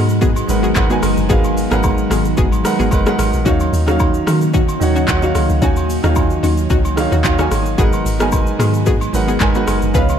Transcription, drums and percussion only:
0.09 shaker medium
0.21 kick loud
0.21 shaker medium
0.36 high agogo medium
0.36 shaker medium
0.49 open hi-hat medium
0.49 shaker loud
0.64 shaker medium
0.75 kick medium
0.75 clap medium
0.75 high agogo medium
0.75 shaker medium
0.90 shaker medium
1.03 cross-stick medium
1.03 open hi-hat medium
1.03 high agogo medium
1.03 shaker medium
1.17 shaker medium
1.30 kick loud
1.30 shaker medium
1.44 high agogo medium
1.44 shaker medium
1.57 open hi-hat medium
1.57 shaker medium
1.71 cross-stick loud
1.71 shaker medium
1.83 kick loud
1.83 high agogo medium
1.83 low woodblock medium
1.83 shaker medium
1.98 shaker soft
2.11 cross-stick loud
2.11 open hi-hat medium
2.11 high agogo medium
2.11 shaker medium
2.25 shaker medium
2.37 kick loud
2.37 shaker medium
2.52 high agogo medium
2.52 shaker medium
2.65 cross-stick loud
2.65 open hi-hat medium
2.65 shaker loud
2.80 shaker medium
2.91 kick loud
2.91 high agogo medium
2.91 shaker medium
3.06 cross-stick loud
3.06 shaker medium
3.19 cross-stick loud
3.19 open hi-hat medium
3.19 high agogo medium
3.19 shaker medium
3.33 shaker medium
3.46 kick loud
3.46 shaker medium
3.60 high agogo medium
3.60 shaker medium
3.74 open hi-hat medium
3.74 shaker loud
3.88 cross-stick loud
3.88 shaker medium
3.99 kick medium
3.99 high agogo medium
3.99 low woodblock medium
3.99 shaker medium
4.14 shaker soft
4.27 cross-stick loud
4.27 open hi-hat medium
4.27 high agogo medium
4.27 shaker medium
4.41 shaker medium
4.54 kick loud
4.54 shaker medium
4.69 high agogo medium
4.69 shaker medium
4.81 open hi-hat medium
4.81 shaker loud
4.96 shaker medium
5.07 kick medium
5.07 clap medium
5.07 high agogo medium
5.07 shaker loud
5.22 shaker medium
5.35 cross-stick medium
5.35 open hi-hat medium
5.35 high agogo medium
5.35 shaker medium
5.49 shaker medium
5.62 kick loud
5.62 shaker medium
5.76 high agogo medium
5.76 shaker medium
5.90 open hi-hat medium
5.90 shaker loud
6.04 cross-stick loud
6.04 shaker medium
6.15 kick loud
6.15 high agogo medium
6.15 low woodblock medium
6.15 shaker medium
6.30 shaker soft
6.43 open hi-hat medium
6.43 high agogo medium
6.43 shaker medium
6.58 shaker medium
6.70 kick loud
6.70 shaker medium
6.85 high agogo medium
6.85 shaker medium
6.97 cross-stick loud
6.97 open hi-hat medium
6.97 shaker loud
7.12 shaker medium
7.24 kick medium
7.24 clap loud
7.24 high agogo medium
7.24 shaker loud
7.39 cross-stick loud
7.39 shaker medium
7.51 cross-stick medium
7.51 open hi-hat medium
7.51 high agogo medium
7.51 shaker medium
7.66 shaker medium
7.78 kick loud
7.78 shaker medium
7.93 high agogo medium
7.93 shaker medium
8.06 open hi-hat medium
8.06 shaker medium
8.20 cross-stick loud
8.20 shaker medium
8.32 kick loud
8.32 high agogo medium
8.32 low woodblock medium
8.32 shaker medium
8.47 shaker soft
8.60 cross-stick loud
8.60 open hi-hat medium
8.60 high agogo medium
8.60 shaker medium
8.74 shaker medium
8.86 kick loud
8.86 shaker medium
9.01 high agogo medium
9.01 shaker medium
9.14 open hi-hat medium
9.14 shaker medium
9.29 shaker medium
9.40 kick medium
9.40 clap loud
9.40 high agogo medium
9.40 shaker medium
9.55 shaker medium
9.68 cross-stick medium
9.68 open hi-hat medium
9.68 high agogo medium
9.68 shaker medium
9.82 shaker medium
9.94 kick loud
9.94 shaker medium
10.09 high agogo medium
10.09 shaker medium

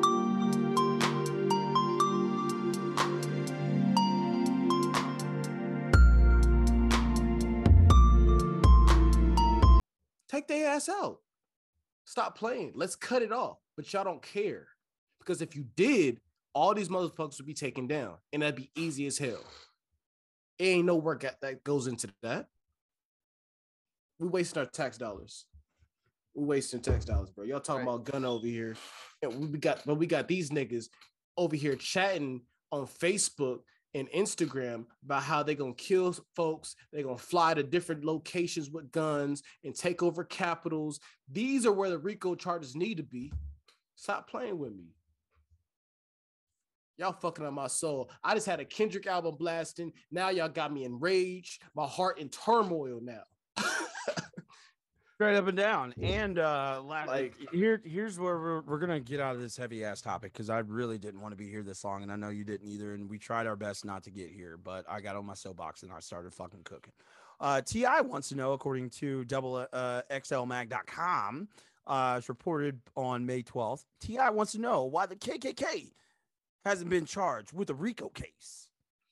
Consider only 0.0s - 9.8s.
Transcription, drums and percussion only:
0.03 closed hi-hat medium
0.53 closed hi-hat medium
0.77 closed hi-hat medium
1.02 clap loud
1.02 closed hi-hat medium
1.26 closed hi-hat medium
1.50 closed hi-hat medium
2.00 closed hi-hat medium
2.49 closed hi-hat medium
2.74 closed hi-hat medium
2.98 clap loud
2.98 closed hi-hat medium
3.23 closed hi-hat medium
3.47 closed hi-hat medium
3.97 closed hi-hat medium
4.46 closed hi-hat medium
4.70 closed hi-hat soft
4.70 open hi-hat medium
4.83 closed hi-hat medium
4.95 clap loud
4.95 closed hi-hat medium
5.19 closed hi-hat medium
5.44 closed hi-hat medium
5.93 kick loud
5.93 closed hi-hat medium
6.43 closed hi-hat medium
6.67 closed hi-hat medium
6.92 clap loud
6.92 closed hi-hat medium
7.16 closed hi-hat medium
7.41 closed hi-hat medium
7.66 kick medium
7.90 kick loud
7.90 closed hi-hat medium
8.40 closed hi-hat medium
8.64 kick loud
8.64 closed hi-hat medium
8.88 clap loud
8.88 closed hi-hat medium
9.13 closed hi-hat medium
9.37 closed hi-hat medium
9.62 kick medium

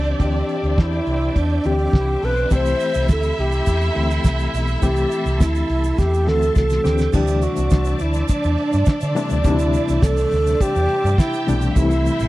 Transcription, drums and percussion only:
0.05 closed hi-hat medium
0.20 kick loud
0.20 closed hi-hat medium
0.35 closed hi-hat soft
0.49 closed hi-hat medium
0.64 closed hi-hat soft
0.78 kick loud
0.78 snare loud
0.92 closed hi-hat soft
1.07 closed hi-hat medium
1.21 closed hi-hat soft
1.36 kick loud
1.36 closed hi-hat medium
1.50 closed hi-hat soft
1.64 closed hi-hat medium
1.79 closed hi-hat medium
1.93 kick loud
1.93 snare loud
2.08 closed hi-hat soft
2.23 open hi-hat medium
2.37 closed hi-hat medium
2.50 kick loud
2.50 closed hi-hat medium
2.50 shaker medium
2.65 closed hi-hat soft
2.65 shaker medium
2.80 closed hi-hat medium
2.80 shaker medium
2.94 closed hi-hat soft
2.94 shaker medium
3.09 kick loud
3.09 snare loud
3.09 shaker medium
3.23 shaker soft
3.38 closed hi-hat medium
3.52 closed hi-hat soft
3.52 shaker medium
3.66 kick medium
3.66 closed hi-hat medium
3.66 shaker medium
3.81 closed hi-hat soft
3.81 shaker soft
3.95 closed hi-hat medium
4.11 closed hi-hat medium
4.11 shaker medium
4.24 kick loud
4.24 snare loud
4.24 shaker medium
4.39 shaker medium
4.54 open hi-hat medium
4.54 shaker medium
4.67 closed hi-hat medium
4.67 shaker soft
4.82 kick medium
4.82 closed hi-hat medium
4.82 shaker medium
4.96 shaker medium
5.11 closed hi-hat medium
5.11 shaker medium
5.26 closed hi-hat soft
5.26 shaker medium
5.40 kick loud
5.40 snare loud
5.40 shaker medium
5.55 shaker medium
5.69 closed hi-hat medium
5.84 closed hi-hat soft
5.84 shaker medium
5.98 kick loud
5.98 snare medium
5.98 shaker medium
6.14 shaker soft
6.28 snare medium
6.42 shaker medium
6.55 kick loud
6.55 snare medium
6.55 shaker medium
6.70 snare medium
6.70 shaker medium
6.85 snare loud
6.85 shaker medium
6.98 snare medium
6.98 shaker medium
7.13 kick loud
7.13 crash loud
7.13 shaker medium
7.27 closed hi-hat soft
7.27 shaker medium
7.42 closed hi-hat medium
7.42 shaker medium
7.56 closed hi-hat soft
7.56 shaker medium
7.70 kick loud
7.70 snare loud
7.70 shaker medium
7.84 closed hi-hat medium
7.84 shaker medium
7.99 closed hi-hat medium
7.99 shaker medium
8.14 closed hi-hat soft
8.14 shaker medium
8.28 kick loud
8.28 closed hi-hat medium
8.28 shaker medium
8.43 closed hi-hat soft
8.43 shaker medium
8.58 closed hi-hat medium
8.73 closed hi-hat medium
8.73 shaker medium
8.86 kick loud
8.86 snare loud
8.86 shaker medium
9.01 closed hi-hat soft
9.01 shaker medium
9.16 open hi-hat medium
9.16 shaker medium
9.30 closed hi-hat medium
9.30 shaker medium
9.44 kick loud
9.44 closed hi-hat medium
9.44 shaker medium
9.59 closed hi-hat medium
9.59 shaker medium
9.73 closed hi-hat medium
9.73 shaker medium
9.88 closed hi-hat soft
9.88 shaker medium
10.02 kick loud
10.02 snare loud
10.02 shaker loud
10.17 closed hi-hat medium
10.17 shaker medium
10.31 closed hi-hat medium
10.31 shaker medium
10.46 snare soft
10.46 closed hi-hat medium
10.46 shaker medium
10.61 kick loud
10.61 closed hi-hat medium
10.61 shaker medium
10.75 closed hi-hat soft
10.75 shaker soft
10.89 closed hi-hat medium
11.04 closed hi-hat medium
11.04 shaker soft
11.18 kick loud
11.18 snare loud
11.18 shaker medium
11.33 closed hi-hat soft
11.33 shaker medium
11.47 open hi-hat medium
11.47 shaker medium
11.61 closed hi-hat medium
11.61 shaker medium
11.76 kick loud
11.76 closed hi-hat medium
11.76 shaker medium
11.91 closed hi-hat medium
11.91 shaker medium
12.05 closed hi-hat medium
12.05 shaker medium
12.19 closed hi-hat soft
12.19 shaker medium

